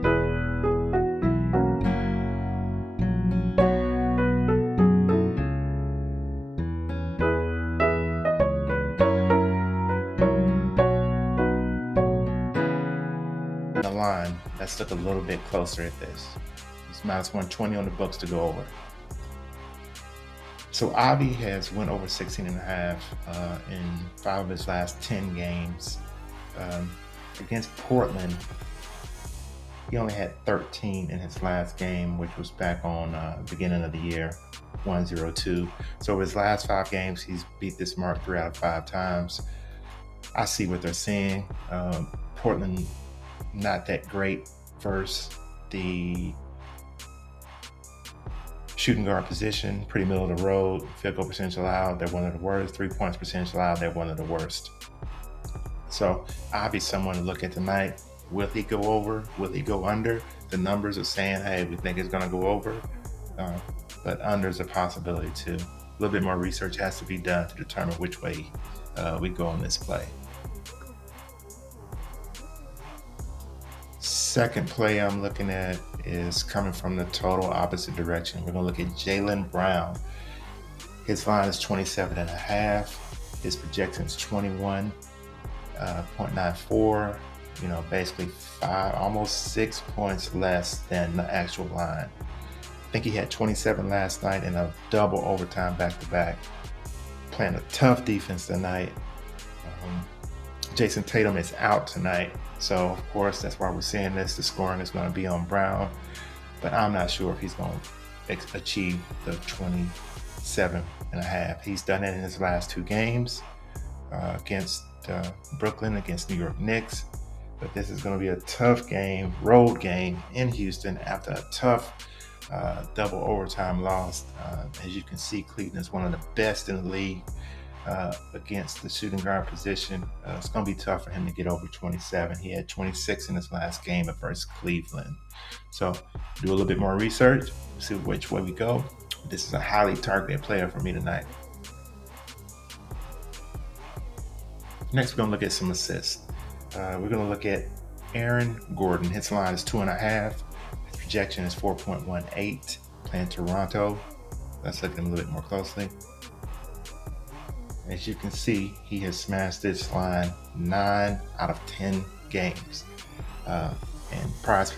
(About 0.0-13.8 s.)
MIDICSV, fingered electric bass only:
0, 0, Header, 1, 2, 480
1, 0, Start_track
1, 0, Key_signature, 4, "major"
1, 0, Tempo, 597015
1, 27, Time_signature, 3, 2, 24, 8
1, 11112, End_track
2, 0, Start_track
2, 0, Title_t, "Fingered electric bass"
2, 0, Program_c, 0, 33
2, 21, Note_on_c, 0, 28, 73
2, 822, Note_off_c, 0, 28, 0
2, 990, Note_on_c, 0, 35, 72
2, 1386, Note_off_c, 0, 35, 0
2, 1454, Note_on_c, 0, 30, 85
2, 2249, Note_off_c, 0, 30, 0
2, 2402, Note_on_c, 0, 34, 79
2, 2805, Note_off_c, 0, 34, 0
2, 2876, Note_on_c, 0, 35, 86
2, 3679, Note_off_c, 0, 35, 0
2, 3840, Note_on_c, 0, 42, 73
2, 4243, Note_off_c, 0, 42, 0
2, 4326, Note_on_c, 0, 37, 77
2, 5131, Note_off_c, 0, 37, 0
2, 5290, Note_on_c, 0, 40, 71
2, 5696, Note_off_c, 0, 40, 0
2, 5780, Note_on_c, 0, 40, 76
2, 6583, Note_off_c, 0, 40, 0
2, 6748, Note_on_c, 0, 37, 74
2, 7148, Note_off_c, 0, 37, 0
2, 7229, Note_on_c, 0, 42, 79
2, 8025, Note_off_c, 0, 42, 0
2, 8187, Note_on_c, 0, 36, 79
2, 8584, Note_off_c, 0, 36, 0
2, 8656, Note_on_c, 0, 35, 85
2, 9453, Note_off_c, 0, 35, 0
2, 9613, Note_on_c, 0, 35, 70
2, 10011, Note_off_c, 0, 35, 0
2, 11112, End_track
0, 0, End_of_file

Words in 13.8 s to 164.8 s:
the line. Let's look a little bit closer at this. It's minus 120 on the books to go over. So Ivey has went over 16 and a half uh, in five of his last 10 games. Um, against Portland, he only had 13 in his last game, which was back on uh, beginning of the year, 102. So his last five games, he's beat this mark three out of five times. I see what they're seeing. Um, Portland, not that great first. The shooting guard position, pretty middle of the road. Field goal percentage allowed, they're one of the worst. Three points percentage allowed, they're one of the worst. So I'll be someone to look at tonight. Will he go over? Will he go under? The numbers are saying, hey, we think it's going to go over, uh, but under is a possibility too. A little bit more research has to be done to determine which way uh, we go on this play. Second play I'm looking at is coming from the total opposite direction. We're going to look at Jaylen Brown. His line is 27 and a half. His projection is 21 uh, 0.94 you know, basically five, almost six points less than the actual line. I think he had 27 last night and a double overtime back to back. Playing a tough defense tonight. Um, Jayson Tatum is out tonight, so of course that's why we're seeing this. The scoring is going to be on Brown, but I'm not sure if he's going to ex- achieve the 27 and a half. He's done it in his last two games uh, against uh, Brooklyn, against New York Knicks, but this is going to be a tough game, road game in Houston after a tough uh, double overtime loss. Uh, as you can see, Cleveland is one of the best in the league uh, against the shooting guard position. Uh, it's going to be tough for him to get over 27. He had 26 in his last game versus Cleveland. So do a little bit more research, see which way we go. This is a highly targeted player for me tonight. Next, we're going to look at some assists. Uh, we're going to look at Aaron Gordon. His line is two and a half. His projection is 4.18. Playing Toronto. Let's look at him a little bit more closely. As you can see, he has smashed this line nine out of 10 games. Uh, and Prize